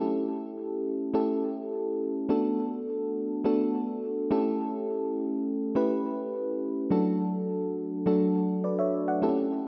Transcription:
0.00 A3 C#4 E4 G4 A4
1.14 A3 C#4 E4 G4 A4
2.29 A3 B3 D4 F#4 A4
3.44 A3 B3 D4 F#4 A4
4.31 A3 C#4 E4 G4 A4
5.75 A3 C#4 E4 G4 B4
6.90 F#3 A3 D4 F#4 A4
8.06 F#3 A3 D4 F#4 A4
8.64 B4 D5
8.79 C#5 E5
9.08 D5 F#5
9.22 A3 C4 E4 G4 A4
9.29 C#4

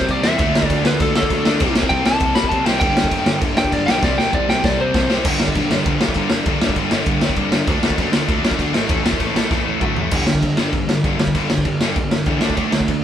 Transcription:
Already playing: C3 G3 C4 C5
0.01 kick
0.06 C2 C3 G3 C4, kick, crash
0.11 D5
0.22 E2 C3 G3 C4 E5, snare
0.37 D2 D3 A3 D4, kick, crash
0.55 snare
0.62 kick
0.67 D2 D5, kick, crash
0.83 D2 B4, snare
1.00 D2 A4, kick, crash
1.14 D3 A3 D4 A4, snare
1.23 kick
1.29 D2 D3 A3 D4, kick, crash
1.45 D2 D3 A3 D4, snare
1.60 C2 C3 G3 C4, kick, crash
1.76 snare
1.83 kick
1.89 C2 G5, kick, crash
2.06 C2 A5, snare
2.20 C2, kick, crash
2.35 C3 G3 C4 B5, snare
2.44 kick
2.49 C2 C3 G3 C4 A5, kick, crash
2.65 C2 C3 G3 C4 G5, snare
2.80 G1 G2 D3 G3 G5, kick, crash
2.97 snare
3.04 kick
3.11 G1, kick, crash
3.26 G1, snare
3.42 G1, kick, crash
3.55 G2 D3 G3 G5, snare
3.65 kick
3.70 G1 G2 D3 G3 D5, kick, crash
3.86 B1 G2 D3 G3 G5, snare
4.01 C2 C3 G3 C4 D5, kick, snare
4.18 G5, snare
4.33 C2 D5, kick
4.48 C2 G5, snare
4.64 C2 D5, kick, snare
4.78 C3 G3 C4 C5
4.92 C2 C3 G3 C4, kick, snare
5.08 C2 C3 G3 C4, snare
5.24 G1 G2 D3 G3, kick, crash
5.40 G1 G2 D3 G3, snare
5.48 kick
5.55 B1 G2 D3 G3, kick, crash
5.70 G1 G2 D3 G3, snare
5.86 G1 G2 D3 G3, kick, crash
6.01 B1 G2 D3 G3, snare
6.08 kick
6.14 G1 G2 D3 G3, kick, crash
6.30 G1 G2 D3 G3, snare
6.46 G1 G2 D3 G3, kick, crash
6.60 D2 G2 D3 G3, snare
6.69 kick
6.76 G1 G2 D3 G3, kick, crash
6.91 G1 G2 D3 G3, snare
7.06 G1 G2 D3 G3, kick, crash
7.21 G2 D3 G3, snare
7.29 kick
7.36 C2 G2 D3 G3, kick, crash
7.51 G1 G2 D3 G3, snare
7.67 D2 D3 A3 D4, kick, crash
7.81 D2 D3 A3 D4, snare
7.90 kick
7.97 F#2 D3 A3 D4, kick, crash
8.12 D2 D3 A3 D4, snare
8.28 D2 D3 A3 D4, kick, crash
8.42 F#2 D3 A3 D4, snare
8.51 kick
8.58 D2 D3 A3 D4, kick, crash
8.73 A1 A2 E3 A3, snare
8.89 A1 A2 E3 A3, kick, crash
9.04 E1 A2 E3 A3, snare
9.13 kick
9.20 A1 A2 E3 A3, kick, crash
9.34 A1 A2 E3 A3, snare
9.51 A1 A2 E3 A3, kick, snare
9.67 A2 E3 A3
9.81 D2 A2 E3 A3, kick, mid tom
9.96 A1 A2 E3 A3, floor tom
10.11 G1 G2 D3 G3, kick, crash
10.25 G1 G2 D3, snare
10.35 kick
10.42 G1 G2 D3, kick, crash
10.57 G2 D3 G3, snare
10.72 G1 G2 D3, kick, crash
10.87 G1 G2 D3, snare
11.03 G1 G2 D3 G3, kick, crash
11.18 G1 G2 D3 G3, snare
11.27 kick
11.35 G1 G2 D3 G3, kick, crash
11.50 G1 G2 D3, snare
11.58 kick
11.65 G1 G2 D3, kick, crash
11.81 G2 D3 G3, snare
11.96 G1 G2 D3, kick, crash
12.11 G1 G2 D3, snare
12.26 E2 G2 D3 G3, kick, crash
12.40 D2 D3 A3 D4, snare
12.50 kick
12.56 D2 D3 A3 D4, kick, crash
12.72 D2 D3 A3, snare
12.80 kick
12.87 D2 D3 A3, kick, crash

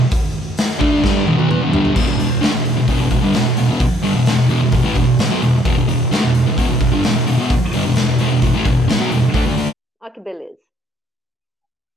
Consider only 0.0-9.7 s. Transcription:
0.11 kick, open hi-hat
0.57 snare, open hi-hat
0.70 snare
0.79 D3 A3 D4, kick
1.02 G2 D3 G3, kick, snare
1.27 E2 B2, high tom
1.37 B2 F#3, high tom
1.49 E3 B3, mid tom
1.61 E2 B2
1.71 G2 D3 G3, floor tom
1.85 floor tom
1.94 E2 B2, kick, crash
2.07 E2 B2
2.18 E2 B2, open hi-hat
2.41 D3 A3, snare, open hi-hat
2.52 E2 B2
2.65 open hi-hat
2.77 E2 B2
2.88 E2 B2, kick, open hi-hat
3.00 E2 B2
3.11 E2 B2, kick, open hi-hat
3.22 G2 D3
3.34 E2 B2, snare, open hi-hat
3.57 E2 B2, open hi-hat
3.69 E2 B2
3.80 muted distorted electric guitar stroke, kick, open hi-hat
4.03 G2 D3, open hi-hat
4.15 E2 B2
4.26 E2 B2, snare, open hi-hat
4.49 E2 B2, open hi-hat
4.62 E2 B2
4.72 E2 B2, kick, open hi-hat
4.83 A2 E3
4.95 E2 B2, kick, open hi-hat
5.19 E2 B2, snare, open hi-hat
5.30 B2 F#3
5.43 E2 B2, open hi-hat
5.55 muted distorted electric guitar stroke
5.65 E2 B2, kick, open hi-hat
5.77 E2 B2
5.88 E2 B2, open hi-hat
6.12 D3 A3, snare, open hi-hat
6.22 E2 B2
6.35 open hi-hat
6.46 E2 B2
6.58 E2 B2, kick, open hi-hat
6.69 E2 B2
6.81 E2 B2, kick, open hi-hat
6.92 G2 D3
7.04 E2 B2, snare, open hi-hat
7.26 E2 B2, open hi-hat
7.38 E2 B2
7.50 muted distorted electric guitar stroke, kick, open hi-hat
7.73 G2 D3, open hi-hat
7.85 E2 B2
7.96 E2 B2, snare, open hi-hat
8.19 E2 B2, open hi-hat
8.31 E2 B2
8.42 E2 B2, kick, open hi-hat
8.54 A2 E3
8.65 E2 B2, kick, open hi-hat
8.88 E2 B2, snare, open hi-hat
8.98 B2 F#3
9.11 E2 B2, open hi-hat
9.23 muted distorted electric guitar stroke
9.33 D3 A3, kick, open hi-hat
9.46 D3 A3
9.57 D3 A3, open hi-hat

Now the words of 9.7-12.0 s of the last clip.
Olha que beleza.